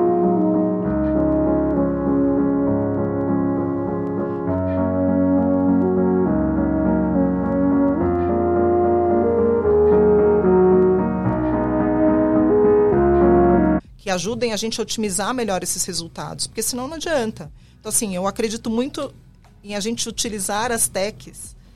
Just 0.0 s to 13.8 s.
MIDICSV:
0, 0, Header, 1, 3, 480
1, 0, Start_track
1, 0, Key_signature, 6, "major"
1, 0, Tempo, 920245
1, 441, Time_signature, 4, 2, 24, 8
1, 1399, Tempo, 894188
1, 3799, Tempo, 843882
1, 4759, Tempo, 811908
1, 6679, Tempo, 855920
1, 7639, End_track
2, 0, Start_track
2, 0, Title_t, "French horn"
2, 0, Program_c, 0, 60
2, 0, Note_on_c, 0, 65, 67
2, 194, Note_on_c, 0, 63, 51
2, 202, Note_off_c, 0, 65, 0
2, 430, Note_off_c, 0, 63, 0
2, 433, Note_on_c, 0, 63, 53
2, 915, Note_on_c, 0, 61, 43
2, 923, Note_off_c, 0, 63, 0
2, 2117, Note_off_c, 0, 61, 0
2, 2362, Note_on_c, 0, 61, 52
2, 3086, Note_on_c, 0, 66, 49
2, 3094, Note_off_c, 0, 61, 0
2, 3320, Note_on_c, 0, 63, 54
2, 3328, Note_off_c, 0, 66, 0
2, 3800, Note_on_c, 0, 61, 45
2, 3808, Note_off_c, 0, 63, 0
2, 4281, Note_on_c, 0, 65, 61
2, 4289, Note_off_c, 0, 61, 0
2, 4992, Note_on_c, 0, 70, 55
2, 5000, Note_off_c, 0, 65, 0
2, 5224, Note_off_c, 0, 70, 0
2, 5228, Note_on_c, 0, 68, 65
2, 5702, Note_off_c, 0, 68, 0
2, 5705, Note_on_c, 0, 66, 67
2, 6030, Note_off_c, 0, 66, 0
2, 6190, Note_on_c, 0, 63, 73
2, 6914, Note_on_c, 0, 68, 72
2, 6923, Note_off_c, 0, 63, 0
2, 7148, Note_on_c, 0, 65, 75
2, 7157, Note_off_c, 0, 68, 0
2, 7520, Note_on_c, 0, 63, 57
2, 7528, Note_off_c, 0, 65, 0
2, 7635, Note_off_c, 0, 63, 0
2, 7639, End_track
3, 0, Start_track
3, 0, Title_t, "Grand piano"
3, 0, Program_c, 1, 0
3, 0, Control_c, 1, 64, 127
3, 0, Note_on_c, 1, 47, 43
3, 0, Note_on_c, 1, 54, 28
3, 0, Note_on_c, 1, 56, 29
3, 0, Note_on_c, 1, 63, 31
3, 100, Note_off_c, 1, 54, 0
3, 101, Note_off_c, 1, 56, 0
3, 102, Note_off_c, 1, 63, 0
3, 117, Note_on_c, 1, 54, 27
3, 120, Note_on_c, 1, 63, 30
3, 121, Note_on_c, 1, 56, 28
3, 261, Note_off_c, 1, 54, 0
3, 263, Note_off_c, 1, 63, 0
3, 264, Note_off_c, 1, 56, 0
3, 281, Note_on_c, 1, 54, 27
3, 283, Note_on_c, 1, 56, 26
3, 286, Note_on_c, 1, 63, 30
3, 426, Note_off_c, 1, 54, 0
3, 427, Note_off_c, 1, 56, 0
3, 429, Note_off_c, 1, 63, 0
3, 440, Note_on_c, 1, 37, 36
3, 451, Control_c, 1, 64, 0
3, 453, Note_off_c, 1, 47, 0
3, 530, Control_c, 1, 64, 127
3, 599, Note_off_c, 1, 37, 0
3, 601, Note_on_c, 1, 53, 26
3, 603, Note_on_c, 1, 56, 25
3, 606, Note_on_c, 1, 61, 28
3, 747, Note_off_c, 1, 53, 0
3, 748, Note_off_c, 1, 56, 0
3, 749, Note_off_c, 1, 61, 0
3, 761, Note_on_c, 1, 53, 25
3, 761, Note_on_c, 1, 56, 28
3, 764, Note_on_c, 1, 61, 28
3, 906, Note_off_c, 1, 53, 0
3, 906, Note_off_c, 1, 56, 0
3, 908, Note_off_c, 1, 61, 0
3, 919, Note_on_c, 1, 53, 26
3, 923, Note_on_c, 1, 56, 26
3, 924, Note_on_c, 1, 61, 27
3, 1064, Note_off_c, 1, 53, 0
3, 1066, Note_off_c, 1, 56, 0
3, 1067, Note_off_c, 1, 61, 0
3, 1076, Note_on_c, 1, 53, 26
3, 1077, Note_on_c, 1, 56, 25
3, 1081, Note_on_c, 1, 61, 27
3, 1222, Note_off_c, 1, 53, 0
3, 1222, Note_off_c, 1, 56, 0
3, 1224, Note_off_c, 1, 61, 0
3, 1236, Note_on_c, 1, 53, 26
3, 1238, Note_on_c, 1, 56, 27
3, 1240, Note_on_c, 1, 61, 31
3, 1380, Note_off_c, 1, 53, 0
3, 1381, Note_off_c, 1, 56, 0
3, 1382, Note_off_c, 1, 61, 0
3, 1392, Note_on_c, 1, 44, 30
3, 1551, Note_off_c, 1, 44, 0
3, 1556, Note_on_c, 1, 53, 26
3, 1556, Note_on_c, 1, 56, 26
3, 1561, Note_on_c, 1, 61, 30
3, 1702, Note_off_c, 1, 53, 0
3, 1702, Note_off_c, 1, 56, 0
3, 1704, Note_off_c, 1, 61, 0
3, 1719, Note_on_c, 1, 53, 26
3, 1721, Note_on_c, 1, 56, 26
3, 1723, Note_on_c, 1, 61, 30
3, 1863, Note_off_c, 1, 53, 0
3, 1864, Note_off_c, 1, 56, 0
3, 1865, Note_off_c, 1, 61, 0
3, 1877, Note_on_c, 1, 56, 27
3, 1878, Note_on_c, 1, 53, 26
3, 1881, Note_on_c, 1, 61, 28
3, 2023, Note_off_c, 1, 53, 0
3, 2023, Note_off_c, 1, 56, 0
3, 2025, Note_off_c, 1, 61, 0
3, 2037, Note_on_c, 1, 53, 25
3, 2040, Note_on_c, 1, 56, 26
3, 2044, Note_on_c, 1, 61, 27
3, 2185, Note_off_c, 1, 53, 0
3, 2187, Note_off_c, 1, 56, 0
3, 2189, Note_off_c, 1, 61, 0
3, 2202, Note_on_c, 1, 53, 26
3, 2203, Note_on_c, 1, 56, 26
3, 2206, Note_on_c, 1, 61, 26
3, 2348, Note_off_c, 1, 53, 0
3, 2349, Note_off_c, 1, 56, 0
3, 2351, Note_off_c, 1, 61, 0
3, 2359, Note_on_c, 1, 42, 38
3, 2374, Control_c, 1, 64, 0
3, 2455, Control_c, 1, 64, 127
3, 2519, Note_off_c, 1, 42, 0
3, 2521, Note_on_c, 1, 54, 26
3, 2523, Note_on_c, 1, 58, 25
3, 2523, Note_on_c, 1, 61, 28
3, 2670, Note_off_c, 1, 54, 0
3, 2671, Note_off_c, 1, 58, 0
3, 2671, Note_off_c, 1, 61, 0
3, 2686, Note_on_c, 1, 54, 27
3, 2687, Note_on_c, 1, 58, 26
3, 2690, Note_on_c, 1, 61, 28
3, 2833, Note_off_c, 1, 54, 0
3, 2833, Note_off_c, 1, 58, 0
3, 2835, Note_off_c, 1, 61, 0
3, 2845, Note_on_c, 1, 54, 26
3, 2847, Note_on_c, 1, 58, 25
3, 2848, Note_on_c, 1, 61, 28
3, 2991, Note_off_c, 1, 54, 0
3, 2992, Note_off_c, 1, 58, 0
3, 2992, Note_off_c, 1, 61, 0
3, 3007, Note_on_c, 1, 54, 28
3, 3008, Note_on_c, 1, 58, 27
3, 3010, Note_on_c, 1, 61, 29
3, 3150, Note_off_c, 1, 54, 0
3, 3151, Note_off_c, 1, 58, 0
3, 3152, Note_off_c, 1, 61, 0
3, 3160, Note_on_c, 1, 54, 27
3, 3163, Note_on_c, 1, 58, 28
3, 3164, Note_on_c, 1, 61, 30
3, 3306, Note_off_c, 1, 54, 0
3, 3307, Note_off_c, 1, 58, 0
3, 3308, Note_off_c, 1, 61, 0
3, 3320, Note_on_c, 1, 37, 32
3, 3476, Note_off_c, 1, 37, 0
3, 3479, Note_on_c, 1, 54, 28
3, 3482, Note_on_c, 1, 58, 28
3, 3486, Note_on_c, 1, 61, 30
3, 3624, Note_off_c, 1, 54, 0
3, 3625, Note_off_c, 1, 58, 0
3, 3627, Note_off_c, 1, 61, 0
3, 3636, Note_on_c, 1, 54, 28
3, 3637, Note_on_c, 1, 58, 30
3, 3640, Note_on_c, 1, 61, 30
3, 3779, Note_off_c, 1, 54, 0
3, 3780, Note_off_c, 1, 58, 0
3, 3781, Note_off_c, 1, 61, 0
3, 3793, Note_on_c, 1, 54, 29
3, 3795, Note_on_c, 1, 58, 28
3, 3797, Note_on_c, 1, 61, 32
3, 3941, Note_off_c, 1, 54, 0
3, 3943, Note_off_c, 1, 58, 0
3, 3944, Note_off_c, 1, 61, 0
3, 3954, Note_on_c, 1, 54, 27
3, 3957, Note_on_c, 1, 58, 27
3, 3957, Note_on_c, 1, 61, 30
3, 4101, Note_off_c, 1, 54, 0
3, 4103, Note_off_c, 1, 58, 0
3, 4103, Note_off_c, 1, 61, 0
3, 4112, Note_on_c, 1, 54, 29
3, 4117, Note_on_c, 1, 58, 28
3, 4119, Note_on_c, 1, 61, 32
3, 4260, Note_off_c, 1, 54, 0
3, 4263, Note_off_c, 1, 58, 0
3, 4264, Note_off_c, 1, 61, 0
3, 4281, Note_on_c, 1, 41, 41
3, 4291, Control_c, 1, 64, 0
3, 4373, Control_c, 1, 64, 127
3, 4436, Note_off_c, 1, 41, 0
3, 4439, Note_on_c, 1, 56, 30
3, 4441, Note_on_c, 1, 58, 28
3, 4444, Note_on_c, 1, 62, 30
3, 4583, Note_off_c, 1, 56, 0
3, 4585, Note_off_c, 1, 58, 0
3, 4586, Note_off_c, 1, 62, 0
3, 4592, Note_on_c, 1, 56, 31
3, 4597, Note_on_c, 1, 58, 30
3, 4598, Note_on_c, 1, 62, 34
3, 4738, Note_off_c, 1, 56, 0
3, 4740, Note_off_c, 1, 58, 0
3, 4741, Note_off_c, 1, 62, 0
3, 4754, Note_on_c, 1, 56, 28
3, 4757, Note_on_c, 1, 58, 28
3, 4760, Note_on_c, 1, 62, 34
3, 4901, Note_off_c, 1, 56, 0
3, 4903, Note_off_c, 1, 58, 0
3, 4904, Note_off_c, 1, 62, 0
3, 4910, Note_on_c, 1, 56, 30
3, 4912, Note_on_c, 1, 58, 29
3, 4917, Note_on_c, 1, 62, 33
3, 5058, Note_off_c, 1, 56, 0
3, 5059, Note_off_c, 1, 58, 0
3, 5061, Note_off_c, 1, 62, 0
3, 5075, Note_on_c, 1, 56, 33
3, 5076, Note_on_c, 1, 58, 33
3, 5078, Note_on_c, 1, 62, 34
3, 5220, Note_off_c, 1, 56, 0
3, 5221, Note_off_c, 1, 58, 0
3, 5222, Note_off_c, 1, 62, 0
3, 5230, Note_on_c, 1, 39, 42
3, 5249, Control_c, 1, 64, 0
3, 5351, Control_c, 1, 64, 127
3, 5389, Note_off_c, 1, 39, 0
3, 5390, Note_on_c, 1, 54, 34
3, 5395, Note_on_c, 1, 58, 34
3, 5396, Note_on_c, 1, 63, 37
3, 5537, Note_off_c, 1, 54, 0
3, 5540, Note_off_c, 1, 58, 0
3, 5541, Note_off_c, 1, 63, 0
3, 5552, Note_on_c, 1, 54, 34
3, 5554, Note_on_c, 1, 58, 35
3, 5555, Note_on_c, 1, 63, 38
3, 5697, Note_off_c, 1, 54, 0
3, 5697, Note_off_c, 1, 58, 0
3, 5699, Note_off_c, 1, 63, 0
3, 5706, Note_on_c, 1, 54, 36
3, 5706, Note_on_c, 1, 58, 36
3, 5708, Note_on_c, 1, 63, 36
3, 5854, Note_off_c, 1, 54, 0
3, 5854, Note_off_c, 1, 58, 0
3, 5855, Note_off_c, 1, 63, 0
3, 5865, Note_on_c, 1, 54, 33
3, 5868, Note_on_c, 1, 58, 33
3, 5870, Note_on_c, 1, 63, 37
3, 6013, Note_off_c, 1, 54, 0
3, 6015, Note_off_c, 1, 58, 0
3, 6016, Note_off_c, 1, 63, 0
3, 6024, Note_on_c, 1, 54, 34
3, 6028, Note_on_c, 1, 58, 35
3, 6028, Note_on_c, 1, 63, 41
3, 6171, Note_off_c, 1, 54, 0
3, 6174, Note_off_c, 1, 58, 0
3, 6174, Note_off_c, 1, 63, 0
3, 6184, Note_on_c, 1, 35, 46
3, 6202, Control_c, 1, 64, 0
3, 6279, Control_c, 1, 64, 127
3, 6343, Note_off_c, 1, 35, 0
3, 6345, Note_on_c, 1, 56, 35
3, 6347, Note_on_c, 1, 59, 35
3, 6350, Note_on_c, 1, 63, 39
3, 6494, Note_off_c, 1, 56, 0
3, 6495, Note_off_c, 1, 59, 0
3, 6497, Note_off_c, 1, 63, 0
3, 6503, Note_on_c, 1, 56, 37
3, 6505, Note_on_c, 1, 59, 39
3, 6509, Note_on_c, 1, 63, 41
3, 6656, Note_off_c, 1, 56, 0
3, 6657, Note_off_c, 1, 59, 0
3, 6659, Note_off_c, 1, 63, 0
3, 6670, Note_on_c, 1, 56, 37
3, 6671, Note_on_c, 1, 59, 35
3, 6672, Note_on_c, 1, 63, 37
3, 6815, Note_off_c, 1, 56, 0
3, 6815, Note_off_c, 1, 59, 0
3, 6816, Note_off_c, 1, 63, 0
3, 6824, Note_on_c, 1, 56, 36
3, 6828, Note_on_c, 1, 59, 35
3, 6828, Note_on_c, 1, 63, 40
3, 6970, Note_off_c, 1, 56, 0
3, 6972, Note_off_c, 1, 59, 0
3, 6972, Note_off_c, 1, 63, 0
3, 6988, Note_on_c, 1, 56, 38
3, 6988, Note_on_c, 1, 59, 41
3, 6992, Note_on_c, 1, 63, 42
3, 7132, Note_off_c, 1, 56, 0
3, 7132, Note_off_c, 1, 59, 0
3, 7134, Note_off_c, 1, 63, 0
3, 7145, Note_on_c, 1, 37, 49
3, 7158, Control_c, 1, 64, 0
3, 7257, Control_c, 1, 64, 127
3, 7303, Note_off_c, 1, 37, 0
3, 7304, Note_on_c, 1, 54, 40
3, 7306, Note_on_c, 1, 58, 37
3, 7310, Note_on_c, 1, 61, 41
3, 7454, Note_off_c, 1, 54, 0
3, 7455, Note_off_c, 1, 58, 0
3, 7457, Note_off_c, 1, 61, 0
3, 7468, Note_on_c, 1, 54, 37
3, 7470, Note_on_c, 1, 58, 38
3, 7472, Note_on_c, 1, 61, 41
3, 7620, Note_off_c, 1, 54, 0
3, 7621, Note_off_c, 1, 58, 0
3, 7622, Note_off_c, 1, 61, 0
3, 7639, End_track
0, 0, End_of_file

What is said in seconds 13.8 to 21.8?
que ajudem a gente a otimizar melhor esses resultados, porque senão não adianta. Então, assim, eu acredito muito em a gente utilizar as techs